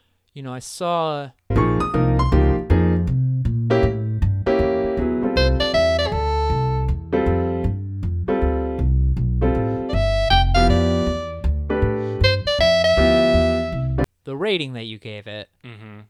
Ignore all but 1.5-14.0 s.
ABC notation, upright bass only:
X:1
M:3/4
L:1/8
Q:"Swing" 1/4=158
K:Bbdor
V:1 name="Upright bass" clef=bass
B,,, z C,,2 D,, z | F,,2 C,2 B,,2 | =A,,2 G,, z =E,, z | [K:Ddor] D,, z C,, z E,,2 |
D,,2 C,,2 E,,2 | F,,2 G,,2 F,, z | D,,2 C,,2 B,,,2 | A,,, z G,,,2 F,,,2 |
F,,2 E,,2 D,,2 | A,,2 G,, z F,,2 | D,,2 E,,2 C,,2 |]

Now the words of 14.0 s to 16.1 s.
the rating that you gave it, Mhm.